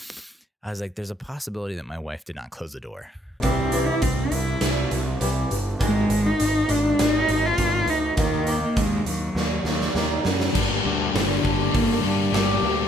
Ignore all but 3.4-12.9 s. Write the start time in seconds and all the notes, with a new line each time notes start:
3.42 C2 C3 E3 G3 C4, kick, closed hi-hat
3.72 C3 E3 G3, closed hi-hat
3.86 E4
4.02 C2 C3 E3 C4, kick, closed hi-hat
4.31 C2 C3 E3 E4, closed hi-hat
4.61 C2 C3 E3, snare, closed hi-hat
4.91 C2 C3 E3, closed hi-hat
5.20 C2 C3 E3 G3, closed hi-hat
5.50 G1 C3 E3, closed hi-hat
5.79 G#1 G#2 D#3 G#3, kick, closed hi-hat
6.09 G#1 G#2 D#3, closed hi-hat
6.27 D#4
6.39 G#1 G#2 D#3, closed hi-hat
6.69 G#1 G#2 D#3 G#3 D4, closed hi-hat
6.99 G#1 D#4, snare, closed hi-hat
7.29 G#1 G#2 D#3, closed hi-hat
7.46 F4
7.58 G#1 G#2 D#3 G#3, kick, closed hi-hat
7.86 D2 G#2 D#3 D#4, closed hi-hat
8.17 D#2 D#3 A#3 D#4, kick, closed hi-hat
8.47 D#3 A#3 D#4, closed hi-hat
8.62 A#3
8.76 D#2 D#3 G#3 A#3, kick, closed hi-hat
9.05 D#2 D#3 F#3 A#3, closed hi-hat
9.35 D#2 D#3 A#3, snare
9.64 D#2 D#3 A#3, snare
9.81 snare
9.95 D#2 D#3 A#3 D#4, snare
10.25 F#2 D#3 A#3, snare
10.40 snare
10.53 G1 G2 D3 G3 A#3 D4, kick, crash
10.83 D2 G2 D3 G3 A#3 D4
11.12 G1 G2 D3 G3 A#3 D4, snare, open hi-hat
11.19 D3
11.41 G1 G2 D3 G3 A#3 D4, kick
11.45 D4
11.71 G1 G2 D3 G3 A#3 D4, kick, open hi-hat
11.75 A#3
12.00 G2 D3 G3 A#3 D4
12.04 G3 D4
12.31 G1 G2 D3 G3 A#3 D4 G4, snare, open hi-hat
12.62 D2 G2 D3 G3 A#3 D4